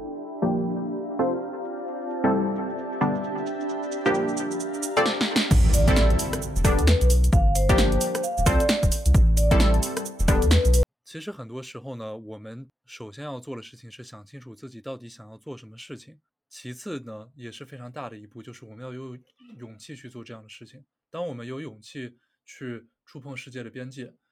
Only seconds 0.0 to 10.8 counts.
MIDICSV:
0, 0, Header, 1, 7, 480
1, 0, Start_track
1, 0, Key_signature, 0, "minor"
1, 0, Tempo, 454545
1, 57, Time_signature, 4, 2, 24, 8
1, 11438, End_track
2, 0, Start_track
2, 0, Title_t, "Vibraphone"
2, 0, Program_c, 0, 11
2, 6056, Note_on_c, 0, 74, 86
2, 6151, Note_off_c, 0, 74, 0
2, 7016, Note_on_c, 0, 69, 93
2, 7218, Note_off_c, 0, 69, 0
2, 7258, Note_on_c, 0, 71, 89
2, 7459, Note_off_c, 0, 71, 0
2, 7736, Note_on_c, 0, 77, 95
2, 7938, Note_off_c, 0, 77, 0
2, 7977, Note_on_c, 0, 72, 87
2, 8660, Note_off_c, 0, 72, 0
2, 8697, Note_on_c, 0, 77, 90
2, 8919, Note_off_c, 0, 77, 0
2, 8938, Note_on_c, 0, 74, 89
2, 9032, Note_off_c, 0, 74, 0
2, 9086, Note_on_c, 0, 74, 78
2, 9145, Note_off_c, 0, 74, 0
2, 9896, Note_on_c, 0, 74, 91
2, 9991, Note_off_c, 0, 74, 0
2, 10043, Note_on_c, 0, 74, 76
2, 10103, Note_off_c, 0, 74, 0
2, 10859, Note_on_c, 0, 69, 98
2, 11059, Note_off_c, 0, 69, 0
2, 11098, Note_on_c, 0, 71, 91
2, 11299, Note_off_c, 0, 71, 0
2, 11337, Note_on_c, 0, 71, 95
2, 11438, Note_off_c, 0, 71, 0
2, 11438, End_track
3, 0, Start_track
3, 0, Title_t, "Ambient pad"
3, 0, Program_c, 1, 92
3, 0, Note_on_c, 1, 62, 72
3, 0, Note_on_c, 1, 67, 68
3, 499, Note_on_c, 1, 77, 67
3, 1019, Note_on_c, 1, 60, 83
3, 1268, Note_on_c, 1, 65, 69
3, 1329, Note_on_c, 1, 74, 80
3, 1423, Note_off_c, 1, 77, 0
3, 1424, Note_off_c, 1, 62, 0
3, 1425, Note_off_c, 1, 67, 0
3, 1461, Note_on_c, 1, 81, 74
3, 1978, Note_off_c, 1, 65, 0
3, 2183, Note_on_c, 1, 67, 74
3, 2383, Note_off_c, 1, 74, 0
3, 2422, Note_on_c, 1, 76, 75
3, 2936, Note_on_c, 1, 62, 74
3, 2938, Note_off_c, 1, 60, 0
3, 3343, Note_off_c, 1, 81, 0
3, 3898, Note_off_c, 1, 76, 0
3, 4237, Note_on_c, 1, 77, 84
3, 5264, Note_off_c, 1, 67, 0
3, 5336, Note_off_c, 1, 77, 0
3, 5337, Note_off_c, 1, 62, 0
3, 11438, End_track
4, 0, Start_track
4, 0, Title_t, "Synth stab"
4, 0, Program_c, 2, 62
4, 444, Note_on_c, 2, 53, 94
4, 444, Note_on_c, 2, 62, 86
4, 444, Note_on_c, 2, 67, 101
4, 445, Note_on_c, 2, 58, 86
4, 1006, Note_off_c, 2, 53, 0
4, 1006, Note_off_c, 2, 58, 0
4, 1006, Note_off_c, 2, 62, 0
4, 1006, Note_off_c, 2, 67, 0
4, 1257, Note_on_c, 2, 60, 85
4, 1257, Note_on_c, 2, 65, 73
4, 1257, Note_on_c, 2, 69, 72
4, 1257, Note_on_c, 2, 72, 89
4, 1410, Note_off_c, 2, 60, 0
4, 1410, Note_off_c, 2, 65, 0
4, 1410, Note_off_c, 2, 69, 0
4, 1410, Note_off_c, 2, 72, 0
4, 2364, Note_on_c, 2, 55, 92
4, 2364, Note_on_c, 2, 60, 85
4, 2364, Note_on_c, 2, 64, 86
4, 2364, Note_on_c, 2, 69, 101
4, 2926, Note_off_c, 2, 55, 0
4, 2926, Note_off_c, 2, 60, 0
4, 2926, Note_off_c, 2, 64, 0
4, 2926, Note_off_c, 2, 69, 0
4, 3178, Note_on_c, 2, 50, 80
4, 3178, Note_on_c, 2, 55, 74
4, 3178, Note_on_c, 2, 59, 72
4, 3178, Note_on_c, 2, 62, 87
4, 3330, Note_off_c, 2, 50, 0
4, 3330, Note_off_c, 2, 55, 0
4, 3330, Note_off_c, 2, 59, 0
4, 3330, Note_off_c, 2, 62, 0
4, 4285, Note_on_c, 2, 53, 94
4, 4285, Note_on_c, 2, 58, 86
4, 4285, Note_on_c, 2, 62, 82
4, 4285, Note_on_c, 2, 67, 108
4, 4846, Note_off_c, 2, 53, 0
4, 4846, Note_off_c, 2, 58, 0
4, 4846, Note_off_c, 2, 62, 0
4, 4846, Note_off_c, 2, 67, 0
4, 5245, Note_on_c, 2, 60, 99
4, 5245, Note_on_c, 2, 65, 93
4, 5245, Note_on_c, 2, 69, 93
4, 5245, Note_on_c, 2, 74, 112
4, 5306, Note_off_c, 2, 60, 0
4, 5306, Note_off_c, 2, 65, 0
4, 5306, Note_off_c, 2, 69, 0
4, 5306, Note_off_c, 2, 74, 0
4, 6205, Note_on_c, 2, 55, 94
4, 6205, Note_on_c, 2, 60, 90
4, 6205, Note_on_c, 2, 64, 88
4, 6205, Note_on_c, 2, 69, 109
4, 6766, Note_off_c, 2, 69, 0
4, 6767, Note_off_c, 2, 55, 0
4, 6767, Note_off_c, 2, 60, 0
4, 6767, Note_off_c, 2, 64, 0
4, 7017, Note_on_c, 2, 50, 85
4, 7018, Note_on_c, 2, 55, 77
4, 7018, Note_on_c, 2, 59, 75
4, 7018, Note_on_c, 2, 62, 89
4, 7170, Note_off_c, 2, 50, 0
4, 7170, Note_off_c, 2, 55, 0
4, 7170, Note_off_c, 2, 59, 0
4, 7170, Note_off_c, 2, 62, 0
4, 8125, Note_on_c, 2, 53, 92
4, 8125, Note_on_c, 2, 58, 87
4, 8125, Note_on_c, 2, 62, 88
4, 8125, Note_on_c, 2, 67, 108
4, 8686, Note_off_c, 2, 53, 0
4, 8686, Note_off_c, 2, 62, 0
4, 8687, Note_off_c, 2, 58, 0
4, 8687, Note_off_c, 2, 67, 0
4, 8937, Note_on_c, 2, 60, 89
4, 8937, Note_on_c, 2, 65, 74
4, 8937, Note_on_c, 2, 69, 76
4, 8937, Note_on_c, 2, 72, 93
4, 9090, Note_off_c, 2, 60, 0
4, 9090, Note_off_c, 2, 65, 0
4, 9090, Note_off_c, 2, 69, 0
4, 9090, Note_off_c, 2, 72, 0
4, 10044, Note_on_c, 2, 55, 95
4, 10044, Note_on_c, 2, 60, 87
4, 10044, Note_on_c, 2, 64, 88
4, 10045, Note_on_c, 2, 69, 104
4, 10606, Note_off_c, 2, 55, 0
4, 10606, Note_off_c, 2, 60, 0
4, 10606, Note_off_c, 2, 64, 0
4, 10606, Note_off_c, 2, 69, 0
4, 10857, Note_on_c, 2, 50, 88
4, 10857, Note_on_c, 2, 55, 77
4, 10857, Note_on_c, 2, 59, 77
4, 10857, Note_on_c, 2, 62, 90
4, 11009, Note_off_c, 2, 55, 0
4, 11009, Note_off_c, 2, 59, 0
4, 11009, Note_off_c, 2, 62, 0
4, 11010, Note_off_c, 2, 50, 0
4, 11438, End_track
5, 0, Start_track
5, 0, Title_t, "Sub bass"
5, 0, Program_c, 3, 38
5, 5818, Note_on_c, 3, 33, 101
5, 6503, Note_off_c, 3, 33, 0
5, 6924, Note_on_c, 3, 28, 89
5, 7164, Note_on_c, 3, 40, 99
5, 7180, Note_off_c, 3, 28, 0
5, 7335, Note_off_c, 3, 40, 0
5, 7404, Note_on_c, 3, 35, 91
5, 7702, Note_off_c, 3, 35, 0
5, 7737, Note_on_c, 3, 31, 102
5, 8422, Note_off_c, 3, 31, 0
5, 8845, Note_on_c, 3, 26, 90
5, 8916, Note_off_c, 3, 26, 0
5, 8938, Note_on_c, 3, 36, 98
5, 9050, Note_off_c, 3, 36, 0
5, 9324, Note_on_c, 3, 26, 89
5, 9395, Note_off_c, 3, 26, 0
5, 9563, Note_on_c, 3, 36, 99
5, 9635, Note_off_c, 3, 36, 0
5, 9658, Note_on_c, 3, 33, 102
5, 10342, Note_off_c, 3, 33, 0
5, 10765, Note_on_c, 3, 28, 93
5, 11004, Note_on_c, 3, 40, 100
5, 11020, Note_off_c, 3, 28, 0
5, 11175, Note_off_c, 3, 40, 0
5, 11246, Note_on_c, 3, 35, 94
5, 11438, Note_off_c, 3, 35, 0
5, 11438, End_track
6, 0, Start_track
6, 0, Title_t, "Impact"
6, 0, Program_c, 4, 103
6, 5818, Note_on_c, 4, 60, 73
6, 7738, Note_off_c, 4, 60, 0
6, 11438, End_track
7, 0, Start_track
7, 0, Title_t, "Drums"
7, 58, Note_on_c, 9, 82, 40
7, 163, Note_off_c, 9, 82, 0
7, 205, Note_on_c, 9, 82, 20
7, 298, Note_off_c, 9, 82, 0
7, 298, Note_on_c, 9, 82, 67
7, 404, Note_off_c, 9, 82, 0
7, 445, Note_on_c, 9, 82, 28
7, 538, Note_off_c, 9, 82, 0
7, 538, Note_on_c, 9, 82, 38
7, 643, Note_off_c, 9, 82, 0
7, 684, Note_on_c, 9, 82, 20
7, 778, Note_off_c, 9, 82, 0
7, 778, Note_on_c, 9, 82, 67
7, 883, Note_off_c, 9, 82, 0
7, 925, Note_on_c, 9, 82, 28
7, 1019, Note_off_c, 9, 82, 0
7, 1019, Note_on_c, 9, 82, 41
7, 1124, Note_off_c, 9, 82, 0
7, 1166, Note_on_c, 9, 82, 20
7, 1258, Note_off_c, 9, 82, 0
7, 1258, Note_on_c, 9, 82, 69
7, 1364, Note_off_c, 9, 82, 0
7, 1406, Note_on_c, 9, 82, 28
7, 1499, Note_off_c, 9, 82, 0
7, 1499, Note_on_c, 9, 82, 38
7, 1604, Note_off_c, 9, 82, 0
7, 1646, Note_on_c, 9, 82, 19
7, 1738, Note_off_c, 9, 82, 0
7, 1738, Note_on_c, 9, 82, 70
7, 1844, Note_off_c, 9, 82, 0
7, 1886, Note_on_c, 9, 82, 28
7, 1980, Note_off_c, 9, 82, 0
7, 1980, Note_on_c, 9, 82, 39
7, 2085, Note_off_c, 9, 82, 0
7, 2127, Note_on_c, 9, 82, 21
7, 2219, Note_off_c, 9, 82, 0
7, 2219, Note_on_c, 9, 82, 73
7, 2325, Note_off_c, 9, 82, 0
7, 2367, Note_on_c, 9, 82, 29
7, 2460, Note_off_c, 9, 82, 0
7, 2460, Note_on_c, 9, 82, 41
7, 2566, Note_off_c, 9, 82, 0
7, 2607, Note_on_c, 9, 82, 20
7, 2700, Note_off_c, 9, 82, 0
7, 2700, Note_on_c, 9, 82, 67
7, 2806, Note_off_c, 9, 82, 0
7, 2847, Note_on_c, 9, 82, 30
7, 2939, Note_off_c, 9, 82, 0
7, 2939, Note_on_c, 9, 82, 42
7, 3045, Note_off_c, 9, 82, 0
7, 3086, Note_on_c, 9, 82, 20
7, 3179, Note_off_c, 9, 82, 0
7, 3179, Note_on_c, 9, 82, 66
7, 3284, Note_off_c, 9, 82, 0
7, 3326, Note_on_c, 9, 82, 28
7, 3419, Note_off_c, 9, 82, 0
7, 3419, Note_on_c, 9, 82, 41
7, 3525, Note_off_c, 9, 82, 0
7, 3566, Note_on_c, 9, 82, 20
7, 3659, Note_off_c, 9, 82, 0
7, 3659, Note_on_c, 9, 82, 71
7, 3764, Note_off_c, 9, 82, 0
7, 3806, Note_on_c, 9, 82, 29
7, 3899, Note_off_c, 9, 82, 0
7, 3899, Note_on_c, 9, 82, 39
7, 4004, Note_off_c, 9, 82, 0
7, 4045, Note_on_c, 9, 82, 21
7, 4138, Note_off_c, 9, 82, 0
7, 4138, Note_on_c, 9, 82, 74
7, 4243, Note_off_c, 9, 82, 0
7, 4285, Note_on_c, 9, 82, 31
7, 4377, Note_off_c, 9, 82, 0
7, 4377, Note_on_c, 9, 82, 43
7, 4483, Note_off_c, 9, 82, 0
7, 4525, Note_on_c, 9, 82, 21
7, 4617, Note_off_c, 9, 82, 0
7, 4617, Note_on_c, 9, 82, 67
7, 4723, Note_off_c, 9, 82, 0
7, 4765, Note_on_c, 9, 82, 31
7, 4858, Note_off_c, 9, 82, 0
7, 4858, Note_on_c, 9, 82, 44
7, 4964, Note_off_c, 9, 82, 0
7, 5006, Note_on_c, 9, 82, 21
7, 5099, Note_off_c, 9, 82, 0
7, 5099, Note_on_c, 9, 82, 75
7, 5204, Note_off_c, 9, 82, 0
7, 5246, Note_on_c, 9, 82, 29
7, 5339, Note_on_c, 9, 38, 64
7, 5351, Note_off_c, 9, 82, 0
7, 5445, Note_off_c, 9, 38, 0
7, 5499, Note_on_c, 9, 38, 75
7, 5605, Note_off_c, 9, 38, 0
7, 5659, Note_on_c, 9, 38, 94
7, 5764, Note_off_c, 9, 38, 0
7, 5818, Note_on_c, 9, 36, 122
7, 5819, Note_on_c, 9, 49, 104
7, 5819, Note_on_c, 9, 82, 42
7, 5924, Note_off_c, 9, 36, 0
7, 5925, Note_off_c, 9, 49, 0
7, 5925, Note_off_c, 9, 82, 0
7, 6058, Note_on_c, 9, 46, 118
7, 6058, Note_on_c, 9, 82, 77
7, 6164, Note_off_c, 9, 46, 0
7, 6164, Note_off_c, 9, 82, 0
7, 6205, Note_on_c, 9, 36, 104
7, 6206, Note_on_c, 9, 42, 69
7, 6206, Note_on_c, 9, 82, 31
7, 6299, Note_off_c, 9, 82, 0
7, 6299, Note_on_c, 9, 38, 124
7, 6299, Note_on_c, 9, 82, 42
7, 6311, Note_off_c, 9, 36, 0
7, 6312, Note_off_c, 9, 42, 0
7, 6404, Note_off_c, 9, 38, 0
7, 6404, Note_off_c, 9, 82, 0
7, 6446, Note_on_c, 9, 42, 37
7, 6539, Note_on_c, 9, 46, 110
7, 6539, Note_on_c, 9, 82, 69
7, 6551, Note_off_c, 9, 42, 0
7, 6645, Note_off_c, 9, 46, 0
7, 6645, Note_off_c, 9, 82, 0
7, 6686, Note_on_c, 9, 37, 72
7, 6686, Note_on_c, 9, 42, 69
7, 6686, Note_on_c, 9, 82, 29
7, 6779, Note_off_c, 9, 82, 0
7, 6779, Note_on_c, 9, 82, 44
7, 6792, Note_off_c, 9, 37, 0
7, 6792, Note_off_c, 9, 42, 0
7, 6885, Note_off_c, 9, 82, 0
7, 6927, Note_on_c, 9, 82, 30
7, 7018, Note_on_c, 9, 36, 98
7, 7019, Note_off_c, 9, 82, 0
7, 7019, Note_on_c, 9, 37, 73
7, 7019, Note_on_c, 9, 46, 111
7, 7019, Note_on_c, 9, 82, 72
7, 7123, Note_off_c, 9, 36, 0
7, 7125, Note_off_c, 9, 37, 0
7, 7125, Note_off_c, 9, 46, 0
7, 7125, Note_off_c, 9, 82, 0
7, 7166, Note_on_c, 9, 42, 66
7, 7166, Note_on_c, 9, 82, 30
7, 7259, Note_off_c, 9, 82, 0
7, 7259, Note_on_c, 9, 38, 127
7, 7259, Note_on_c, 9, 82, 42
7, 7272, Note_off_c, 9, 42, 0
7, 7365, Note_off_c, 9, 38, 0
7, 7365, Note_off_c, 9, 82, 0
7, 7406, Note_on_c, 9, 42, 54
7, 7406, Note_on_c, 9, 82, 28
7, 7498, Note_off_c, 9, 82, 0
7, 7498, Note_on_c, 9, 46, 116
7, 7498, Note_on_c, 9, 82, 73
7, 7512, Note_off_c, 9, 42, 0
7, 7604, Note_off_c, 9, 46, 0
7, 7604, Note_off_c, 9, 82, 0
7, 7646, Note_on_c, 9, 42, 67
7, 7646, Note_on_c, 9, 82, 31
7, 7737, Note_on_c, 9, 36, 127
7, 7738, Note_off_c, 9, 82, 0
7, 7738, Note_on_c, 9, 82, 41
7, 7751, Note_off_c, 9, 42, 0
7, 7843, Note_off_c, 9, 36, 0
7, 7843, Note_off_c, 9, 82, 0
7, 7977, Note_on_c, 9, 46, 106
7, 7977, Note_on_c, 9, 82, 71
7, 8083, Note_off_c, 9, 46, 0
7, 8083, Note_off_c, 9, 82, 0
7, 8124, Note_on_c, 9, 36, 105
7, 8125, Note_on_c, 9, 42, 64
7, 8125, Note_on_c, 9, 82, 32
7, 8219, Note_off_c, 9, 82, 0
7, 8219, Note_on_c, 9, 38, 123
7, 8219, Note_on_c, 9, 82, 42
7, 8230, Note_off_c, 9, 36, 0
7, 8231, Note_off_c, 9, 42, 0
7, 8324, Note_off_c, 9, 38, 0
7, 8324, Note_off_c, 9, 82, 0
7, 8365, Note_on_c, 9, 42, 36
7, 8459, Note_on_c, 9, 46, 108
7, 8459, Note_on_c, 9, 82, 72
7, 8471, Note_off_c, 9, 42, 0
7, 8564, Note_off_c, 9, 46, 0
7, 8564, Note_off_c, 9, 82, 0
7, 8605, Note_on_c, 9, 37, 74
7, 8605, Note_on_c, 9, 42, 64
7, 8605, Note_on_c, 9, 82, 31
7, 8698, Note_off_c, 9, 82, 0
7, 8698, Note_on_c, 9, 82, 44
7, 8711, Note_off_c, 9, 37, 0
7, 8711, Note_off_c, 9, 42, 0
7, 8803, Note_off_c, 9, 82, 0
7, 8845, Note_on_c, 9, 82, 29
7, 8937, Note_off_c, 9, 82, 0
7, 8937, Note_on_c, 9, 36, 104
7, 8937, Note_on_c, 9, 37, 72
7, 8937, Note_on_c, 9, 46, 108
7, 8937, Note_on_c, 9, 82, 76
7, 9043, Note_off_c, 9, 36, 0
7, 9043, Note_off_c, 9, 37, 0
7, 9043, Note_off_c, 9, 46, 0
7, 9043, Note_off_c, 9, 82, 0
7, 9085, Note_on_c, 9, 42, 64
7, 9085, Note_on_c, 9, 82, 30
7, 9177, Note_off_c, 9, 82, 0
7, 9177, Note_on_c, 9, 38, 127
7, 9177, Note_on_c, 9, 82, 40
7, 9190, Note_off_c, 9, 42, 0
7, 9282, Note_off_c, 9, 38, 0
7, 9282, Note_off_c, 9, 82, 0
7, 9324, Note_on_c, 9, 36, 60
7, 9324, Note_on_c, 9, 42, 55
7, 9324, Note_on_c, 9, 82, 29
7, 9417, Note_off_c, 9, 82, 0
7, 9417, Note_on_c, 9, 46, 113
7, 9417, Note_on_c, 9, 82, 73
7, 9430, Note_off_c, 9, 36, 0
7, 9430, Note_off_c, 9, 42, 0
7, 9523, Note_off_c, 9, 46, 0
7, 9523, Note_off_c, 9, 82, 0
7, 9564, Note_on_c, 9, 42, 64
7, 9564, Note_on_c, 9, 82, 31
7, 9657, Note_on_c, 9, 36, 127
7, 9658, Note_off_c, 9, 82, 0
7, 9658, Note_on_c, 9, 82, 44
7, 9670, Note_off_c, 9, 42, 0
7, 9763, Note_off_c, 9, 36, 0
7, 9763, Note_off_c, 9, 82, 0
7, 9898, Note_on_c, 9, 46, 103
7, 9898, Note_on_c, 9, 82, 73
7, 10003, Note_off_c, 9, 46, 0
7, 10003, Note_off_c, 9, 82, 0
7, 10044, Note_on_c, 9, 36, 108
7, 10045, Note_on_c, 9, 42, 64
7, 10045, Note_on_c, 9, 82, 31
7, 10137, Note_off_c, 9, 82, 0
7, 10137, Note_on_c, 9, 38, 122
7, 10137, Note_on_c, 9, 82, 40
7, 10150, Note_off_c, 9, 36, 0
7, 10151, Note_off_c, 9, 42, 0
7, 10243, Note_off_c, 9, 38, 0
7, 10243, Note_off_c, 9, 82, 0
7, 10286, Note_on_c, 9, 42, 36
7, 10378, Note_on_c, 9, 46, 102
7, 10378, Note_on_c, 9, 82, 73
7, 10391, Note_off_c, 9, 42, 0
7, 10484, Note_off_c, 9, 46, 0
7, 10484, Note_off_c, 9, 82, 0
7, 10526, Note_on_c, 9, 37, 69
7, 10526, Note_on_c, 9, 42, 63
7, 10526, Note_on_c, 9, 82, 31
7, 10618, Note_off_c, 9, 82, 0
7, 10618, Note_on_c, 9, 82, 45
7, 10631, Note_off_c, 9, 37, 0
7, 10631, Note_off_c, 9, 42, 0
7, 10724, Note_off_c, 9, 82, 0
7, 10766, Note_on_c, 9, 82, 31
7, 10858, Note_on_c, 9, 36, 109
7, 10859, Note_off_c, 9, 82, 0
7, 10859, Note_on_c, 9, 37, 69
7, 10859, Note_on_c, 9, 46, 104
7, 10859, Note_on_c, 9, 82, 75
7, 10963, Note_off_c, 9, 36, 0
7, 10964, Note_off_c, 9, 37, 0
7, 10964, Note_off_c, 9, 46, 0
7, 10964, Note_off_c, 9, 82, 0
7, 11006, Note_on_c, 9, 42, 64
7, 11006, Note_on_c, 9, 82, 32
7, 11099, Note_off_c, 9, 82, 0
7, 11099, Note_on_c, 9, 38, 125
7, 11099, Note_on_c, 9, 82, 42
7, 11111, Note_off_c, 9, 42, 0
7, 11204, Note_off_c, 9, 38, 0
7, 11204, Note_off_c, 9, 82, 0
7, 11246, Note_on_c, 9, 42, 51
7, 11246, Note_on_c, 9, 82, 28
7, 11338, Note_off_c, 9, 82, 0
7, 11338, Note_on_c, 9, 46, 107
7, 11338, Note_on_c, 9, 82, 76
7, 11351, Note_off_c, 9, 42, 0
7, 11438, Note_off_c, 9, 46, 0
7, 11438, Note_off_c, 9, 82, 0
7, 11438, End_track
0, 0, End_of_file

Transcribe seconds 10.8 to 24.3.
其实很多时候呢，我们首先要做的事情是想清楚自己到底想要做什么事情。其次呢，也是非常大的一步，就是我们要有勇气去做这样的事情。当我们有勇气去触碰世界的边界，